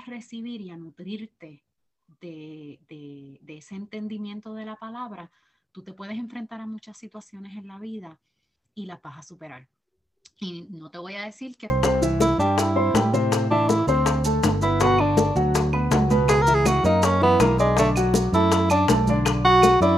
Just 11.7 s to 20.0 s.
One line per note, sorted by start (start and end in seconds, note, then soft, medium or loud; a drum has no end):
11.70 12.33 C2 medium
11.70 11.80 C6 medium
11.83 11.99 C3 medium
11.83 11.99 C4 medium
11.83 11.99 C5 medium
11.83 high bongo medium
11.83 high conga soft
11.83 maracas medium
12.02 12.32 E3 medium
12.02 12.32 E4 medium
12.02 12.33 E5 medium
12.02 high conga soft
12.02 maracas medium
12.20 12.38 E4 medium
12.20 high bongo medium
12.20 high conga medium
12.20 maracas medium
12.38 12.90 G2 medium
12.38 12.70 G3 medium
12.38 12.59 D4 medium
12.38 12.70 G4 medium
12.38 12.70 G5 medium
12.38 high conga soft
12.38 maracas soft
12.58 13.13 E4 medium
12.58 high bongo medium
12.58 high conga soft
12.58 maracas medium
12.76 12.91 C4 medium
12.76 12.91 C5 medium
12.76 12.91 C6 medium
12.76 high conga soft
12.94 13.81 A2 medium
12.94 13.10 G3 medium
12.94 13.10 G4 medium
12.94 13.10 G5 medium
12.94 high bongo medium
12.94 low bongo medium
12.94 high conga medium
12.94 maracas medium
13.13 13.44 C3 medium
13.13 13.44 C4 medium
13.13 13.44 C5 medium
13.13 maracas soft
13.32 high bongo medium
13.32 high conga soft
13.32 maracas medium
13.51 13.81 E3 medium
13.51 13.70 D4 medium
13.51 13.81 E4 medium
13.51 13.82 E5 medium
13.51 high conga soft
13.69 13.87 E4 medium
13.69 high bongo medium
13.69 high conga medium
13.69 maracas medium
13.87 14.39 D2 medium
13.87 14.22 C4 medium
13.87 14.18 C4 medium
13.87 14.18 C5 medium
13.87 14.19 C6 medium
13.87 high bongo soft
13.87 high conga soft
13.87 maracas soft
14.06 high bongo medium
14.06 high conga soft
14.06 maracas medium
14.24 14.55 A3 medium
14.24 14.56 A4 medium
14.24 14.56 A5 medium
14.24 high bongo soft
14.24 high conga soft
14.24 maracas medium
14.43 15.30 G1 medium
14.43 high bongo medium
14.43 low bongo medium
14.43 high conga medium
14.43 maracas medium
14.62 14.77 B3 medium
14.62 14.83 E4 medium
14.62 14.78 B4 medium
14.62 14.78 B5 medium
14.62 high bongo soft
14.62 high conga soft
14.62 maracas soft
14.80 14.96 B2 medium
14.80 14.96 B3 medium
14.80 15.01 F#4 medium
14.80 14.96 B4 medium
14.80 high bongo medium
14.80 high conga soft
14.80 maracas medium
14.98 15.30 D3 medium
14.98 15.30 D4 medium
14.98 15.37 D4 medium
14.98 15.30 D5 medium
14.98 high conga soft
14.98 claves medium
15.17 high bongo medium
15.17 high conga medium
15.17 maracas medium
15.36 15.88 D2 medium
15.36 15.66 F#3 medium
15.36 15.67 F#4 medium
15.36 15.67 F#5 medium
15.36 high conga soft
15.36 maracas soft
15.54 high bongo medium
15.54 high conga soft
15.54 maracas medium
15.73 15.88 B3 medium
15.73 15.88 B4 medium
15.73 15.89 B5 medium
15.73 high conga soft
15.73 claves medium
15.91 16.78 C#2 medium
15.91 16.07 F#3 medium
15.91 16.07 F#4 medium
15.91 16.08 F#5 medium
15.91 high bongo medium
15.91 low bongo medium
15.91 high conga medium
15.91 maracas medium
16.10 16.41 B2 medium
16.10 16.41 B3 medium
16.10 16.41 B4 medium
16.10 high conga medium
16.10 maracas soft
16.28 16.43 G#4 medium
16.28 high bongo medium
16.28 high conga soft
16.28 claves medium
16.28 maracas medium
16.42 16.56 A#4 loud
16.47 16.78 E3 medium
16.47 16.78 E4 medium
16.47 16.78 E5 medium
16.47 high conga soft
16.47 maracas medium
16.55 16.69 G#4 medium
16.66 16.85 F#4 medium
16.66 high bongo medium
16.66 high conga medium
16.66 claves medium
16.66 maracas medium
16.84 17.36 F#2 medium
16.84 17.15 A#3 medium
16.84 17.06 D#4 medium
16.84 17.15 A#4 medium
16.84 17.15 A#5 medium
16.84 high bongo soft
16.84 high conga soft
16.84 maracas soft
17.03 17.22 C#4 medium
17.03 high bongo medium
17.03 high conga soft
17.03 maracas medium
17.21 17.52 E3 medium
17.21 17.43 B3 loud
17.21 17.52 E4 medium
17.21 17.52 E5 medium
17.21 high bongo soft
17.21 high conga soft
17.40 18.27 B1 loud
17.40 17.59 A#3 medium
17.40 high bongo medium
17.40 low bongo medium
17.40 high conga medium
17.40 claves medium
17.40 maracas medium
17.58 17.77 G#3 medium
17.58 17.74 D4 medium
17.58 17.74 D5 medium
17.58 17.75 D6 medium
17.58 high bongo soft
17.58 high conga soft
17.58 maracas soft
17.77 17.93 D3 medium
17.77 17.89 A3 medium
17.77 17.93 D4 medium
17.77 17.93 D5 medium
17.77 high bongo medium
17.77 high conga soft
17.77 maracas medium
17.96 18.27 F#3 medium
17.96 18.27 F#4 medium
17.96 18.27 F#5 medium
17.96 high conga soft
17.96 claves medium
17.96 maracas medium
18.14 high bongo medium
18.14 high conga medium
18.14 maracas medium
18.32 18.85 F#2 medium
18.32 18.64 A3 medium
18.32 18.68 E4 medium
18.32 18.64 A4 medium
18.32 18.64 A5 medium
18.32 high conga soft
18.32 maracas soft
18.52 high bongo medium
18.52 high conga soft
18.52 maracas medium
18.70 18.88 D4 medium
18.70 18.86 D4 medium
18.70 18.86 D5 medium
18.70 18.87 D6 medium
18.70 high conga soft
18.70 claves medium
18.70 maracas medium
18.88 19.76 B1 medium
18.88 19.05 A3 medium
18.88 19.05 A4 medium
18.88 19.05 A5 medium
18.88 high bongo medium
18.88 low bongo medium
18.88 high conga medium
18.88 maracas medium
19.07 19.39 D3 medium
19.07 19.39 D4 medium
19.07 19.39 D5 medium
19.07 high conga medium
19.07 maracas soft
19.25 high bongo medium
19.25 high conga soft
19.25 claves medium
19.25 maracas medium
19.44 19.75 F#3 medium
19.44 19.79 F#4 loud
19.44 19.76 F#4 medium
19.44 19.76 F#5 medium
19.44 high conga soft
19.62 high bongo medium
19.62 high conga medium
19.62 claves medium
19.62 maracas medium
19.81 19.98 F#2 medium
19.81 19.98 D4 medium
19.81 19.98 E4 medium
19.81 19.98 D5 medium
19.81 19.98 D6 medium
19.81 high bongo soft
19.81 high conga soft
19.81 maracas soft